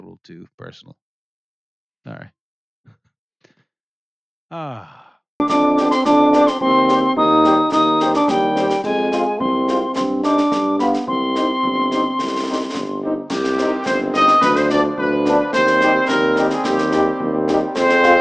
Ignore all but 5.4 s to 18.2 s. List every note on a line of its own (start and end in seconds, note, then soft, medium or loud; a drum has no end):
5.49 5.96 F2 medium
5.49 5.89 D4 medium
5.49 5.88 D6 medium
5.49 concert bass drum medium
5.49 snare medium
5.77 5.88 G3 medium
5.77 5.87 B3 medium
5.77 5.88 D4 medium
5.77 5.87 G4 medium
5.77 snare medium
5.91 6.06 C4 medium
5.91 6.04 C6 medium
5.91 snare medium
6.05 6.52 F2 medium
6.05 6.51 D4 medium
6.05 6.48 D6 medium
6.05 concert bass drum medium
6.05 snare medium
6.33 6.43 G3 medium
6.33 6.44 B3 medium
6.33 6.43 D4 medium
6.33 6.43 G4 medium
6.33 snare soft
6.47 6.61 C4 medium
6.47 6.60 C6 medium
6.47 snare soft
6.61 7.08 D#2 medium
6.61 7.13 C4 loud
6.61 7.13 C6 medium
6.61 concert bass drum medium
6.88 6.99 G3 medium
6.88 6.99 C4 medium
6.88 6.99 G4 medium
6.88 6.99 C5 medium
6.88 snare soft
7.16 7.63 D#2 medium
7.16 7.69 D#4 loud
7.16 7.69 D#6 medium
7.16 concert bass drum medium
7.44 7.55 G3 medium
7.44 7.55 C4 medium
7.44 7.55 G4 medium
7.44 7.55 C5 medium
7.44 snare soft
7.72 8.19 D#2 medium
7.72 8.12 D#4 medium
7.72 8.12 D#6 medium
7.72 concert bass drum medium
7.72 snare medium
8.00 8.10 G3 soft
8.00 8.10 C4 soft
8.00 8.10 G4 medium
8.00 8.11 C5 medium
8.00 snare medium
8.14 8.32 D4 medium
8.14 8.28 D6 medium
8.14 snare medium
8.28 8.75 D#2 medium
8.28 8.84 G3 medium
8.28 8.81 G5 medium
8.28 concert bass drum medium
8.28 snare medium
8.56 8.66 G3 medium
8.56 8.66 C4 medium
8.56 8.66 G4 medium
8.56 8.66 C5 medium
8.56 snare soft
8.70 snare soft
8.84 9.26 F2 medium
8.84 9.42 G#3 medium
8.84 9.36 G#5 medium
8.84 concert bass drum medium
8.84 crash soft
9.12 9.22 G#3 medium
9.12 9.22 C4 soft
9.12 9.22 F4 soft
9.12 9.22 C5 medium
9.12 snare medium
9.40 9.87 C2 medium
9.40 9.96 C4 medium
9.40 9.92 C6 medium
9.40 concert bass drum medium
9.68 9.78 G#3 medium
9.68 9.78 C4 medium
9.68 9.79 F4 medium
9.68 9.78 C5 medium
9.68 snare soft
9.96 10.42 G2 medium
9.96 10.22 C4 medium
9.96 10.02 C6 medium
9.96 concert bass drum medium
9.96 snare medium
10.24 10.34 G3 soft
10.24 10.34 C4 soft
10.24 10.76 D4 medium
10.24 10.34 D#4 soft
10.24 10.34 C5 soft
10.24 10.76 D6 medium
10.24 snare medium
10.38 snare soft
10.52 10.98 G2 medium
10.52 concert bass drum medium
10.52 snare medium
10.79 10.90 G3 soft
10.79 11.06 B3 medium
10.79 10.90 B3 soft
10.79 10.90 F4 medium
10.79 10.90 G4 soft
10.79 10.86 B5 medium
10.79 snare soft
10.94 snare soft
11.07 11.54 C2 medium
11.07 12.99 C4 medium
11.07 12.99 C6 medium
11.07 concert bass drum medium
11.35 11.46 G3 soft
11.35 11.46 C4 soft
11.35 11.46 D#4 soft
11.35 11.46 G4 soft
11.35 snare soft
11.63 12.10 G1 medium
11.63 concert bass drum medium
11.91 12.01 G3 soft
11.91 12.01 C4 soft
11.91 12.01 D#4 soft
11.91 12.02 G4 soft
11.91 snare soft
12.19 12.66 C2 medium
12.19 concert bass drum medium
12.19 snare medium
12.47 12.58 G3 soft
12.47 12.58 C4 soft
12.47 12.58 D#4 soft
12.47 12.57 G4 soft
12.75 13.21 G1 medium
12.75 concert bass drum medium
12.75 snare medium
13.03 13.14 G3 soft
13.03 13.13 C4 soft
13.03 13.14 D#4 soft
13.03 13.13 G4 soft
13.30 13.77 C2 medium
13.30 14.38 D#3 medium
13.30 14.38 C4 medium
13.30 13.83 G4 medium
13.30 concert bass drum medium
13.30 snare medium
13.30 crash soft
13.44 snare soft
13.58 13.69 G3 medium
13.58 13.69 C4 medium
13.58 13.69 D#4 medium
13.58 snare medium
13.86 14.33 G1 medium
13.86 13.99 C5 medium
13.86 concert bass drum medium
13.86 snare medium
14.14 14.25 G3 medium
14.14 14.25 C4 medium
14.14 14.25 D#4 medium
14.14 14.40 D#5 loud
14.14 snare medium
14.28 snare medium
14.42 14.89 D2 medium
14.42 15.53 F3 medium
14.42 15.54 D4 medium
14.42 14.55 B4 medium
14.42 concert bass drum medium
14.42 snare medium
14.56 14.70 C5 medium
14.56 snare soft
14.70 14.81 F3 medium
14.70 14.81 B3 medium
14.70 14.80 D4 medium
14.70 14.83 D5 loud
14.70 snare medium
14.97 15.40 D2 medium
14.97 15.50 B4 medium
14.97 concert bass drum medium
15.25 15.35 F3 medium
15.25 15.36 B3 medium
15.25 15.35 D4 medium
15.25 snare medium
15.53 16.00 D#2 medium
15.53 17.72 G3 medium
15.53 17.72 C4 medium
15.53 16.05 C5 loud
15.53 concert bass drum medium
15.53 snare medium
15.67 snare medium
15.81 15.91 G3 medium
15.81 15.92 D#4 medium
15.81 15.92 G4 medium
15.81 snare medium
16.08 16.55 D#2 medium
16.08 16.47 A#4 loud
16.08 concert bass drum medium
16.08 snare medium
16.36 16.47 G3 medium
16.36 16.47 D#4 medium
16.36 16.48 G4 medium
16.36 snare medium
16.50 16.65 G#4 medium
16.50 snare medium
16.64 17.11 D#2 medium
16.64 17.44 G4 medium
16.64 concert bass drum medium
16.64 snare medium
16.78 snare soft
16.92 17.02 G3 medium
16.92 17.02 D#4 medium
16.92 17.02 G4 medium
16.92 snare medium
17.20 17.67 D#2 medium
17.20 concert bass drum medium
17.48 17.58 G3 medium
17.48 17.58 D#4 medium
17.48 17.58 G4 medium
17.48 snare medium
17.75 18.20 F2 medium
17.75 18.20 G#3 medium
17.75 18.20 C4 medium
17.75 18.20 C5 loud
17.75 concert bass drum medium
17.75 snare medium
17.75 crash soft
17.89 snare medium
18.03 18.13 G#3 medium
18.03 18.13 C4 medium
18.03 18.13 F4 medium
18.03 snare medium